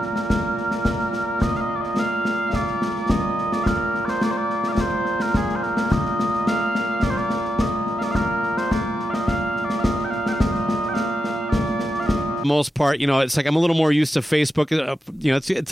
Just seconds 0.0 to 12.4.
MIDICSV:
0, 0, Header, 1, 3, 480
1, 0, Start_track
1, 0, Key_signature, -2, "major"
1, 0, Tempo, 560748
1, 1216, Time_signature, 4, 2, 24, 8
1, 10645, End_track
2, 0, Start_track
2, 0, Title_t, "Bagpipes"
2, 0, Program_c, 0, 109
2, 0, Note_on_c, 0, 46, 89
2, 0, Note_on_c, 0, 58, 89
2, 0, Note_on_c, 0, 70, 77
2, 1214, Note_off_c, 0, 70, 0
2, 1214, Note_on_c, 0, 75, 106
2, 1338, Note_off_c, 0, 75, 0
2, 1338, Note_on_c, 0, 77, 74
2, 1374, Note_off_c, 0, 77, 0
2, 1374, Note_on_c, 0, 75, 113
2, 1503, Note_off_c, 0, 75, 0
2, 1503, Note_on_c, 0, 74, 70
2, 1549, Note_off_c, 0, 74, 0
2, 1549, Note_on_c, 0, 75, 106
2, 1702, Note_off_c, 0, 75, 0
2, 1702, Note_on_c, 0, 77, 109
2, 2184, Note_off_c, 0, 77, 0
2, 2184, Note_on_c, 0, 74, 103
2, 2656, Note_off_c, 0, 74, 0
2, 2656, Note_on_c, 0, 75, 90
2, 3020, Note_off_c, 0, 75, 0
2, 3020, Note_on_c, 0, 74, 94
2, 3110, Note_off_c, 0, 74, 0
2, 3110, Note_on_c, 0, 77, 101
2, 3141, Note_off_c, 0, 77, 0
2, 3141, Note_on_c, 0, 70, 101
2, 3468, Note_off_c, 0, 70, 0
2, 3468, Note_on_c, 0, 74, 96
2, 3502, Note_off_c, 0, 74, 0
2, 3502, Note_on_c, 0, 72, 96
2, 3622, Note_off_c, 0, 72, 0
2, 3622, Note_on_c, 0, 74, 105
2, 3688, Note_off_c, 0, 74, 0
2, 3688, Note_on_c, 0, 72, 82
2, 3740, Note_off_c, 0, 72, 0
2, 3740, Note_on_c, 0, 74, 105
2, 4007, Note_off_c, 0, 74, 0
2, 4007, Note_on_c, 0, 77, 66
2, 4041, Note_off_c, 0, 77, 0
2, 4041, Note_on_c, 0, 74, 66
2, 4112, Note_off_c, 0, 74, 0
2, 4112, Note_on_c, 0, 72, 97
2, 4469, Note_off_c, 0, 72, 0
2, 4469, Note_on_c, 0, 70, 90
2, 4595, Note_off_c, 0, 70, 0
2, 4595, Note_on_c, 0, 68, 76
2, 4758, Note_off_c, 0, 68, 0
2, 4758, Note_on_c, 0, 72, 66
2, 4820, Note_off_c, 0, 72, 0
2, 4820, Note_on_c, 0, 70, 90
2, 5067, Note_off_c, 0, 70, 0
2, 5067, Note_on_c, 0, 75, 109
2, 5544, Note_off_c, 0, 75, 0
2, 5544, Note_on_c, 0, 77, 110
2, 6017, Note_off_c, 0, 77, 0
2, 6017, Note_on_c, 0, 74, 107
2, 6077, Note_off_c, 0, 74, 0
2, 6077, Note_on_c, 0, 72, 93
2, 6141, Note_off_c, 0, 72, 0
2, 6141, Note_on_c, 0, 74, 110
2, 6512, Note_off_c, 0, 74, 0
2, 6512, Note_on_c, 0, 75, 84
2, 6837, Note_off_c, 0, 75, 0
2, 6837, Note_on_c, 0, 77, 94
2, 6875, Note_off_c, 0, 77, 0
2, 6875, Note_on_c, 0, 74, 94
2, 6943, Note_off_c, 0, 74, 0
2, 6943, Note_on_c, 0, 77, 108
2, 6981, Note_off_c, 0, 77, 0
2, 6981, Note_on_c, 0, 70, 108
2, 7342, Note_off_c, 0, 70, 0
2, 7342, Note_on_c, 0, 72, 100
2, 7462, Note_off_c, 0, 72, 0
2, 7462, Note_on_c, 0, 74, 102
2, 7791, Note_off_c, 0, 74, 0
2, 7791, Note_on_c, 0, 77, 87
2, 7823, Note_off_c, 0, 77, 0
2, 7823, Note_on_c, 0, 75, 87
2, 7941, Note_off_c, 0, 75, 0
2, 7941, Note_on_c, 0, 77, 99
2, 8255, Note_off_c, 0, 77, 0
2, 8255, Note_on_c, 0, 74, 94
2, 8385, Note_off_c, 0, 74, 0
2, 8385, Note_on_c, 0, 77, 81
2, 8421, Note_off_c, 0, 77, 0
2, 8421, Note_on_c, 0, 75, 81
2, 8597, Note_off_c, 0, 75, 0
2, 8597, Note_on_c, 0, 79, 62
2, 8651, Note_off_c, 0, 79, 0
2, 8651, Note_on_c, 0, 77, 82
2, 8804, Note_off_c, 0, 77, 0
2, 8804, Note_on_c, 0, 79, 70
2, 8842, Note_off_c, 0, 79, 0
2, 8842, Note_on_c, 0, 77, 70
2, 8907, Note_off_c, 0, 77, 0
2, 8907, Note_on_c, 0, 75, 101
2, 9317, Note_off_c, 0, 75, 0
2, 9317, Note_on_c, 0, 79, 69
2, 9364, Note_off_c, 0, 79, 0
2, 9364, Note_on_c, 0, 77, 92
2, 9838, Note_off_c, 0, 77, 0
2, 9838, Note_on_c, 0, 74, 101
2, 10270, Note_off_c, 0, 74, 0
2, 10270, Note_on_c, 0, 77, 69
2, 10327, Note_off_c, 0, 77, 0
2, 10327, Note_on_c, 0, 75, 90
2, 10645, Note_off_c, 0, 46, 0
2, 10645, Note_off_c, 0, 58, 0
2, 10645, Note_off_c, 0, 75, 0
2, 10645, End_track
3, 0, Start_track
3, 0, Title_t, "Drums"
3, 18, Note_on_c, 9, 38, 26
3, 103, Note_off_c, 9, 38, 0
3, 134, Note_on_c, 9, 38, 65
3, 220, Note_off_c, 9, 38, 0
3, 257, Note_on_c, 9, 35, 55
3, 257, Note_on_c, 9, 38, 86
3, 342, Note_off_c, 9, 35, 0
3, 342, Note_off_c, 9, 38, 0
3, 493, Note_on_c, 9, 38, 29
3, 579, Note_off_c, 9, 38, 0
3, 610, Note_on_c, 9, 38, 67
3, 696, Note_off_c, 9, 38, 0
3, 728, Note_on_c, 9, 35, 49
3, 728, Note_on_c, 9, 38, 85
3, 813, Note_off_c, 9, 35, 0
3, 813, Note_off_c, 9, 38, 0
3, 851, Note_on_c, 9, 38, 27
3, 937, Note_off_c, 9, 38, 0
3, 969, Note_on_c, 9, 38, 63
3, 1054, Note_off_c, 9, 38, 0
3, 1211, Note_on_c, 9, 35, 56
3, 1211, Note_on_c, 9, 38, 91
3, 1297, Note_off_c, 9, 35, 0
3, 1297, Note_off_c, 9, 38, 0
3, 1325, Note_on_c, 9, 38, 28
3, 1411, Note_off_c, 9, 38, 0
3, 1571, Note_on_c, 9, 38, 26
3, 1657, Note_off_c, 9, 38, 0
3, 1683, Note_on_c, 9, 38, 90
3, 1769, Note_off_c, 9, 38, 0
3, 1927, Note_on_c, 9, 38, 75
3, 2013, Note_off_c, 9, 38, 0
3, 2167, Note_on_c, 9, 35, 50
3, 2167, Note_on_c, 9, 38, 89
3, 2253, Note_off_c, 9, 35, 0
3, 2253, Note_off_c, 9, 38, 0
3, 2289, Note_on_c, 9, 38, 28
3, 2375, Note_off_c, 9, 38, 0
3, 2413, Note_on_c, 9, 38, 76
3, 2498, Note_off_c, 9, 38, 0
3, 2532, Note_on_c, 9, 38, 24
3, 2617, Note_off_c, 9, 38, 0
3, 2649, Note_on_c, 9, 35, 55
3, 2649, Note_on_c, 9, 38, 94
3, 2735, Note_off_c, 9, 35, 0
3, 2735, Note_off_c, 9, 38, 0
3, 2895, Note_on_c, 9, 38, 27
3, 2980, Note_off_c, 9, 38, 0
3, 3016, Note_on_c, 9, 38, 78
3, 3102, Note_off_c, 9, 38, 0
3, 3135, Note_on_c, 9, 35, 54
3, 3135, Note_on_c, 9, 38, 84
3, 3220, Note_off_c, 9, 35, 0
3, 3220, Note_off_c, 9, 38, 0
3, 3377, Note_on_c, 9, 38, 27
3, 3463, Note_off_c, 9, 38, 0
3, 3492, Note_on_c, 9, 38, 67
3, 3578, Note_off_c, 9, 38, 0
3, 3608, Note_on_c, 9, 38, 87
3, 3693, Note_off_c, 9, 38, 0
3, 3851, Note_on_c, 9, 38, 29
3, 3937, Note_off_c, 9, 38, 0
3, 3968, Note_on_c, 9, 38, 64
3, 4054, Note_off_c, 9, 38, 0
3, 4087, Note_on_c, 9, 35, 53
3, 4087, Note_on_c, 9, 38, 99
3, 4172, Note_off_c, 9, 35, 0
3, 4172, Note_off_c, 9, 38, 0
3, 4329, Note_on_c, 9, 38, 27
3, 4414, Note_off_c, 9, 38, 0
3, 4450, Note_on_c, 9, 38, 71
3, 4536, Note_off_c, 9, 38, 0
3, 4573, Note_on_c, 9, 35, 53
3, 4573, Note_on_c, 9, 38, 91
3, 4659, Note_off_c, 9, 35, 0
3, 4659, Note_off_c, 9, 38, 0
3, 4698, Note_on_c, 9, 38, 29
3, 4784, Note_off_c, 9, 38, 0
3, 4818, Note_on_c, 9, 38, 27
3, 4904, Note_off_c, 9, 38, 0
3, 4938, Note_on_c, 9, 38, 82
3, 5024, Note_off_c, 9, 38, 0
3, 5063, Note_on_c, 9, 35, 63
3, 5063, Note_on_c, 9, 38, 94
3, 5149, Note_off_c, 9, 35, 0
3, 5149, Note_off_c, 9, 38, 0
3, 5183, Note_on_c, 9, 38, 32
3, 5269, Note_off_c, 9, 38, 0
3, 5302, Note_on_c, 9, 38, 74
3, 5388, Note_off_c, 9, 38, 0
3, 5423, Note_on_c, 9, 38, 27
3, 5509, Note_off_c, 9, 38, 0
3, 5540, Note_on_c, 9, 38, 94
3, 5626, Note_off_c, 9, 38, 0
3, 5779, Note_on_c, 9, 38, 72
3, 5864, Note_off_c, 9, 38, 0
3, 6014, Note_on_c, 9, 35, 56
3, 6014, Note_on_c, 9, 38, 95
3, 6099, Note_off_c, 9, 35, 0
3, 6099, Note_off_c, 9, 38, 0
3, 6136, Note_on_c, 9, 38, 28
3, 6222, Note_off_c, 9, 38, 0
3, 6250, Note_on_c, 9, 38, 67
3, 6336, Note_off_c, 9, 38, 0
3, 6375, Note_on_c, 9, 38, 24
3, 6461, Note_off_c, 9, 38, 0
3, 6494, Note_on_c, 9, 35, 50
3, 6494, Note_on_c, 9, 38, 91
3, 6580, Note_off_c, 9, 35, 0
3, 6580, Note_off_c, 9, 38, 0
3, 6737, Note_on_c, 9, 38, 21
3, 6822, Note_off_c, 9, 38, 0
3, 6859, Note_on_c, 9, 38, 66
3, 6945, Note_off_c, 9, 38, 0
3, 6974, Note_on_c, 9, 35, 53
3, 6974, Note_on_c, 9, 38, 72
3, 7060, Note_off_c, 9, 35, 0
3, 7060, Note_off_c, 9, 38, 0
3, 7217, Note_on_c, 9, 38, 24
3, 7303, Note_off_c, 9, 38, 0
3, 7339, Note_on_c, 9, 38, 62
3, 7424, Note_off_c, 9, 38, 0
3, 7458, Note_on_c, 9, 35, 47
3, 7458, Note_on_c, 9, 38, 82
3, 7544, Note_off_c, 9, 35, 0
3, 7544, Note_off_c, 9, 38, 0
3, 7700, Note_on_c, 9, 38, 24
3, 7785, Note_off_c, 9, 38, 0
3, 7821, Note_on_c, 9, 38, 69
3, 7907, Note_off_c, 9, 38, 0
3, 7942, Note_on_c, 9, 35, 47
3, 7942, Note_on_c, 9, 38, 73
3, 8028, Note_off_c, 9, 35, 0
3, 8028, Note_off_c, 9, 38, 0
3, 8186, Note_on_c, 9, 38, 27
3, 8272, Note_off_c, 9, 38, 0
3, 8302, Note_on_c, 9, 38, 73
3, 8387, Note_off_c, 9, 38, 0
3, 8423, Note_on_c, 9, 35, 51
3, 8423, Note_on_c, 9, 38, 90
3, 8509, Note_off_c, 9, 35, 0
3, 8509, Note_off_c, 9, 38, 0
3, 8549, Note_on_c, 9, 38, 26
3, 8635, Note_off_c, 9, 38, 0
3, 8663, Note_on_c, 9, 38, 24
3, 8749, Note_off_c, 9, 38, 0
3, 8786, Note_on_c, 9, 38, 74
3, 8871, Note_off_c, 9, 38, 0
3, 8905, Note_on_c, 9, 35, 60
3, 8905, Note_on_c, 9, 38, 89
3, 8990, Note_off_c, 9, 35, 0
3, 8990, Note_off_c, 9, 38, 0
3, 9028, Note_on_c, 9, 38, 27
3, 9114, Note_off_c, 9, 38, 0
3, 9148, Note_on_c, 9, 38, 72
3, 9233, Note_off_c, 9, 38, 0
3, 9269, Note_on_c, 9, 38, 27
3, 9355, Note_off_c, 9, 38, 0
3, 9386, Note_on_c, 9, 38, 80
3, 9471, Note_off_c, 9, 38, 0
3, 9623, Note_on_c, 9, 38, 64
3, 9708, Note_off_c, 9, 38, 0
3, 9863, Note_on_c, 9, 35, 58
3, 9863, Note_on_c, 9, 38, 92
3, 9949, Note_off_c, 9, 35, 0
3, 9949, Note_off_c, 9, 38, 0
3, 9979, Note_on_c, 9, 38, 29
3, 10065, Note_off_c, 9, 38, 0
3, 10097, Note_on_c, 9, 38, 75
3, 10182, Note_off_c, 9, 38, 0
3, 10222, Note_on_c, 9, 38, 26
3, 10307, Note_off_c, 9, 38, 0
3, 10347, Note_on_c, 9, 35, 51
3, 10347, Note_on_c, 9, 38, 94
3, 10433, Note_off_c, 9, 35, 0
3, 10433, Note_off_c, 9, 38, 0
3, 10581, Note_on_c, 9, 38, 22
3, 10645, Note_off_c, 9, 38, 0
3, 10645, End_track
0, 0, End_of_file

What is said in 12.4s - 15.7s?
most part, you know, it's like I'm a little more used to Facebook. Uh, you know, it's it's